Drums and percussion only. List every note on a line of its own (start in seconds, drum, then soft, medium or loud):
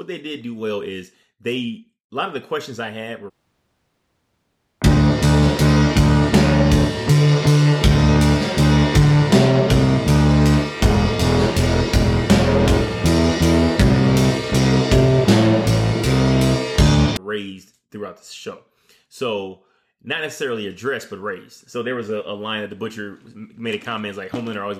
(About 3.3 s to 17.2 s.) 4.84 kick loud
4.84 ride medium
5.22 ride medium
5.41 snare soft
5.59 ride loud
5.97 kick medium
5.97 ride medium
6.34 snare loud
6.34 ride medium
6.72 kick medium
6.72 ride medium
7.09 ride loud
7.47 ride medium
7.84 kick loud
7.84 ride loud
8.21 ride medium
8.40 snare soft
8.58 ride medium
8.95 kick medium
8.95 ride medium
9.32 snare loud
9.32 ride medium
9.70 kick medium
9.70 ride medium
10.08 ride medium
10.45 ride medium
10.82 kick loud
10.82 ride medium
11.19 ride medium
11.38 snare soft
11.56 ride loud
11.93 kick medium
11.93 ride medium
12.30 snare loud
12.30 ride loud
12.68 kick medium
12.68 ride medium
13.05 ride loud
13.42 ride medium
13.79 kick loud
13.79 ride medium
14.17 ride medium
14.54 ride loud
14.91 kick medium
14.91 ride medium
15.28 snare loud
15.28 ride medium
15.67 ride medium
16.03 ride loud
16.41 ride medium
16.78 kick loud
16.78 crash medium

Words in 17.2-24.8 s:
raised throughout the show. So not necessarily addressed, but raised. So there was a, a line that the butcher made a comment like Homelander always